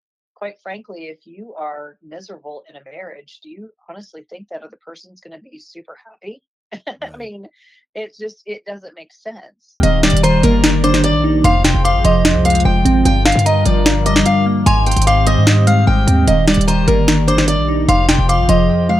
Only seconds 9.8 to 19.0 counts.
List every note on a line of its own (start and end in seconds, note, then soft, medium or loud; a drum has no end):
9.80 10.05 D#1 loud
9.80 10.22 D#3 medium
9.80 11.43 D#3 medium
9.80 11.41 G4 medium
9.80 11.43 D5 medium
9.80 10.02 D#5 medium
9.80 closed hi-hat medium
10.03 10.13 D1 loud
10.03 11.04 G3 medium
10.03 10.22 D5 medium
10.03 snare loud
10.03 closed hi-hat soft
10.10 10.42 D#1 loud
10.10 closed hi-hat medium
10.17 closed hi-hat medium
10.23 10.63 D#3 medium
10.23 10.42 C5 medium
10.23 10.80 A#5 medium
10.23 closed hi-hat medium
10.43 11.16 G1 loud
10.43 11.44 A#3 medium
10.43 10.82 A#4 medium
10.43 closed hi-hat medium
10.64 11.44 D#3 medium
10.64 snare loud
10.64 closed hi-hat loud
10.84 11.44 D4 medium
10.84 11.02 C5 medium
10.84 11.41 D6 medium
10.84 closed hi-hat medium
10.94 snare medium
10.94 closed hi-hat soft
11.04 11.23 D5 medium
11.04 closed hi-hat medium
11.14 11.43 A#1 medium
11.24 11.44 D#4 loud
11.44 11.73 F1 loud
11.44 11.83 F2 loud
11.44 13.04 F3 medium
11.44 14.63 F4 medium
11.44 13.04 G#4 medium
11.44 13.04 C5 medium
11.44 11.63 F5 medium
11.44 11.82 C6 medium
11.44 closed hi-hat medium
11.64 12.65 C3 medium
11.64 11.83 G5 medium
11.64 snare loud
11.64 closed hi-hat medium
11.74 11.96 F1 loud
11.84 12.24 F2 medium
11.84 12.03 F5 medium
11.84 12.04 D6 medium
11.84 closed hi-hat medium
11.95 12.04 G#1 loud
12.05 12.36 F1 loud
12.05 13.05 F3 medium
12.05 12.43 D#5 medium
12.05 12.24 C6 medium
12.05 closed hi-hat medium
12.25 13.05 F2 medium
12.25 snare loud
12.25 closed hi-hat medium
12.35 12.63 C2 loud
12.45 13.05 G#3 medium
12.45 12.64 F5 medium
12.45 closed hi-hat medium
12.50 closed hi-hat medium
12.55 closed hi-hat medium
12.60 closed hi-hat soft
12.65 12.84 F1 loud
12.65 13.03 G5 medium
12.85 13.04 G#1 loud
12.85 13.05 C4 medium
12.85 closed hi-hat medium
13.05 13.34 G1 loud
13.05 13.44 G2 medium
13.05 14.65 G3 medium
13.05 14.65 D4 medium
13.05 14.65 A#4 medium
13.05 13.24 G5 medium
13.05 closed hi-hat medium
13.25 14.26 D3 medium
13.25 13.44 F5 medium
13.25 snare loud
13.25 closed hi-hat soft
13.32 13.64 G2 loud
13.32 closed hi-hat medium
13.39 closed hi-hat medium
13.46 13.84 G2 medium
13.46 13.65 D#5 loud
13.46 14.03 A#5 medium
13.46 closed hi-hat medium
13.66 14.24 G1 loud
13.66 14.66 F3 medium
13.66 14.04 D5 medium
13.66 closed hi-hat medium
13.86 14.66 G2 medium
13.86 snare loud
13.86 closed hi-hat medium
14.06 14.66 G3 medium
14.06 14.25 D#5 medium
14.06 14.63 D6 medium
14.06 closed hi-hat medium
14.16 snare medium
14.16 closed hi-hat soft
14.26 14.45 F5 medium
14.26 closed hi-hat medium
14.46 14.66 A#3 medium
14.66 14.95 G#1 loud
14.66 15.05 G#2 loud
14.66 16.26 C4 medium
14.66 17.85 G4 medium
14.66 16.26 C5 medium
14.66 14.85 G#5 medium
14.66 15.04 C6 loud
14.66 closed hi-hat medium
14.86 15.87 D#3 medium
14.86 15.05 G5 medium
14.86 closed hi-hat soft
14.92 closed hi-hat medium
14.96 15.38 G#1 loud
14.96 closed hi-hat medium
15.02 closed hi-hat medium
15.06 15.45 G#2 medium
15.06 15.26 F5 medium
15.06 15.26 D6 medium
15.06 closed hi-hat medium
15.27 16.28 G3 medium
15.27 15.65 D#5 medium
15.27 15.65 D#6 medium
15.27 closed hi-hat medium
15.37 15.85 G#2 loud
15.47 16.27 G#2 medium
15.47 snare loud
15.47 closed hi-hat medium
15.67 16.27 G#3 medium
15.67 15.86 F5 medium
15.67 16.24 F6 medium
15.67 closed hi-hat medium
15.87 16.07 G#1 loud
15.87 16.25 G5 medium
16.07 16.27 D#2 loud
16.07 16.27 C4 medium
16.07 closed hi-hat medium
16.27 16.49 D#1 loud
16.27 17.87 D#3 medium
16.27 16.66 D#3 medium
16.27 17.87 D5 medium
16.27 16.46 D#5 medium
16.27 closed hi-hat medium
16.47 16.57 D1 loud
16.47 17.48 G3 medium
16.47 16.66 D5 medium
16.47 snare loud
16.47 closed hi-hat soft
16.54 16.87 D#1 loud
16.54 closed hi-hat medium
16.61 closed hi-hat medium
16.68 17.07 D#3 medium
16.68 16.86 C5 medium
16.68 17.25 A#5 medium
16.68 closed hi-hat medium
16.88 17.60 G1 loud
16.88 17.89 A#3 medium
16.88 17.26 A#4 medium
16.88 closed hi-hat medium
17.08 17.89 D#3 medium
17.08 snare loud
17.08 closed hi-hat loud
17.28 17.89 D4 medium
17.28 17.47 C5 medium
17.28 17.85 D6 medium
17.28 closed hi-hat medium
17.38 snare medium
17.38 closed hi-hat soft
17.48 17.67 D5 medium
17.48 closed hi-hat medium
17.58 17.87 A#1 medium
17.68 17.89 D#4 loud
17.88 18.17 F1 loud
17.88 18.27 F2 loud
17.88 18.99 F3 medium
17.88 18.99 F4 medium
17.88 18.99 G#4 medium
17.88 18.99 C5 medium
17.88 18.07 F5 medium
17.88 18.27 C6 medium
17.88 closed hi-hat medium
18.09 18.99 C3 medium
18.09 18.27 G5 medium
18.09 snare loud
18.09 closed hi-hat medium
18.19 18.40 F1 loud
18.29 18.68 F2 medium
18.29 18.48 F5 medium
18.29 18.48 D6 medium
18.29 closed hi-hat medium
18.39 18.48 G#1 loud
18.49 18.69 F1 loud
18.49 18.99 F3 medium
18.49 18.87 D#5 medium
18.49 18.68 C6 medium
18.49 closed hi-hat medium
18.69 18.99 F2 medium
18.89 18.99 G#3 medium
18.89 18.99 F5 medium